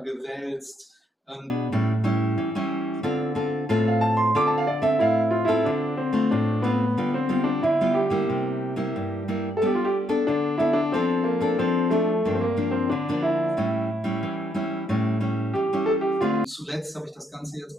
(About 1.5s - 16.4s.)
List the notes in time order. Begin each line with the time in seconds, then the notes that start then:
Already playing: B2 B3 D4 G#4 F#5
1.72 A2 G3 C#4 E4
2.04 G3 C#4 E4
2.38 E3
2.55 G3 C#4 E4
3.03 D3 C4 F4 A4
3.35 C4 F4 A4
3.69 A2 C4 F4 A4
3.88 F5
4.01 A5
4.17 C6
4.35 D3 C4 F4 A4 D6
4.47 A5
4.58 F5
4.67 D5
4.82 C4 A4 E5
4.99 A2 E4 F5
5.31 F4
5.45 C4 E4 F4 A4
5.65 D3 D4
5.97 C4
6.13 A3 C4 F4
6.31 A2 D4
6.62 A3 B3 C4 F4
6.98 D3 G3 B3 F4
7.14 C4
7.29 G3 B3 F4
7.44 D4
7.63 D3 E4
7.81 G3 B3 F4
7.94 G4
8.10 G3 A#3 E4
8.30 C3
8.76 G3 A#3 E4
8.96 G2
9.28 G3 A#3 E4
9.57 A4
9.62 G3 B3 D4 A4
9.66 G4
9.75 F4
9.85 G4
10.09 B3 D4 A4
10.27 D3 D4
10.58 B3 D4 E4 A4
10.73 D4
10.92 F3 C4 D4 A4
11.24 A#3
11.41 C4 D4 A4
11.59 F3 C4
11.90 A3 C4 D4 A4
12.25 G2 F3 A#3 D4
12.34 C4
12.41 A#3
12.57 F3 A#3 D4
12.71 C4
12.89 D3 D4
13.09 F3 A#3 D4
13.22 E4
13.57 A2 G3 C#4 E4
14.04 G3 C#4 E4
14.23 E3
14.54 G3 C#4 E4
14.89 A2 G3 C#4 E4
15.20 G3 C#4 E4
15.54 E3 G4
15.73 G3 C#4 E4
15.86 A4
16.01 G4
16.21 D3 A3 C4 F4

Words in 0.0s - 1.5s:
gewälzt. Ähm,